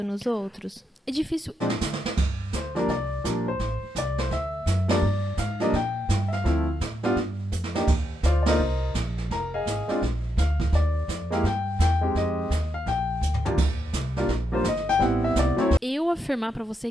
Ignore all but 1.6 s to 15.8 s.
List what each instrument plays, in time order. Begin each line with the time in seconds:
Already playing: upright bass A#2
1.70 snare
1.81 upright bass D3, snare, hi-hat pedal
1.93 snare
2.04 muted upright bass stroke, snare
2.17 upright bass G2, brush sweep, kick, snare, crash
2.53 upright bass D2, grand piano C5, kick, snare, hi-hat pedal
2.75 grand piano F3 G3 A#3 D4 A#4, snare
2.88 upright bass C2, grand piano D5, brush sweep, kick, snare
3.24 upright bass A#1, grand piano F3 G3 A#3 D4, kick, snare, hi-hat pedal
3.48 grand piano C5
3.59 upright bass A1, brush sweep, kick, snare
3.83 muted upright bass stroke
3.95 upright bass C2, grand piano D5, kick, snare, hi-hat pedal
4.18 grand piano C5, snare
4.30 upright bass D2, grand piano E5, brush sweep, kick, snare
4.66 upright bass F#2, kick, snare, hi-hat pedal
4.88 grand piano F3 G3 A#3 D4 D5, snare, ride
5.02 upright bass G2, brush sweep
5.37 upright bass G#2, grand piano F5, kick, snare, hi-hat pedal
5.60 grand piano F3 G3 A#3 D4 D#5, snare
5.73 upright bass A#2, grand piano G5, brush sweep, kick, snare
6.09 upright bass G2, kick, snare, hi-hat pedal
6.28 grand piano E5, snare
6.33 grand piano F5
6.44 upright bass D2, grand piano F3 A3 C4 E4, brush sweep, kick, snare
6.81 upright bass A2, kick, snare, hi-hat pedal
7.03 grand piano G3 B3 D4 F4, snare
7.16 upright bass G2, brush sweep, kick, snare
7.52 upright bass F2, hi-hat pedal
7.64 snare
7.74 grand piano A#3 D4 D#4 G4, snare
7.87 upright bass D#2, brush sweep, kick, snare, crash
8.23 upright bass D2, grand piano F4 C5 D5 F5, kick, snare, hi-hat pedal
8.43 grand piano A#3 D4 D5, snare, ride
8.47 grand piano D#4 F4 A#4 C5 D#5
8.59 upright bass C2, brush sweep
8.94 upright bass A#1, kick, snare, hi-hat pedal
9.18 snare
9.30 upright bass F1, grand piano A#4 A#5, brush sweep, kick, snare
9.54 grand piano G#4 D#5 F5 G#5
9.66 upright bass G#1, kick, snare, hi-hat pedal
9.88 grand piano G#3 C4 D4 F4, muted upright bass stroke, snare
10.02 upright bass A#1, brush sweep, kick, snare
10.37 upright bass D2, grand piano F5, kick, snare, hi-hat pedal
10.60 kick, snare
10.72 upright bass D#2, grand piano D5, brush sweep, kick, snare
11.08 upright bass F2, kick, snare, hi-hat pedal
11.30 grand piano G#3 A#3 E4 G4 F5, snare
11.44 upright bass G2, grand piano G5, brush sweep, kick, snare
11.79 upright bass E2, grand piano G5, kick, snare, hi-hat pedal
12.01 grand piano G#3 C4 D#4 G4
12.15 upright bass F2, grand piano D#5, brush sweep, kick, snare
12.50 upright bass D#2, kick, snare, hi-hat pedal
12.74 grand piano F5
12.86 upright bass A#1, grand piano G5, brush sweep, kick, snare
13.21 upright bass D2, hi-hat pedal
13.34 floor tom
13.45 grand piano D#2 G3 A#3 D4 F4, floor tom
13.58 upright bass D#2, brush sweep, kick, snare, crash
13.93 upright bass C2, kick, snare, hi-hat pedal
14.16 grand piano G3 A#3 D4 F4, snare
14.28 upright bass A#1, brush sweep, kick, snare
14.52 grand piano G3 A#3 D4 F4 C5
14.64 upright bass G1, grand piano D#5, kick, snare, hi-hat pedal
14.76 snare
14.89 grand piano G5, snare
14.99 upright bass A1, grand piano G3 B3 C4 E4 F#5, brush sweep, kick, snare
15.24 grand piano E5
15.36 upright bass C2, grand piano D5, kick, snare, hi-hat pedal
15.56 grand piano F#3 A3 C4 E4, muted upright bass stroke, snare
15.61 grand piano C#5
15.71 upright bass D2, grand piano C5, brush sweep, kick, snare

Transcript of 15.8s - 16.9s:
eu afirmar para você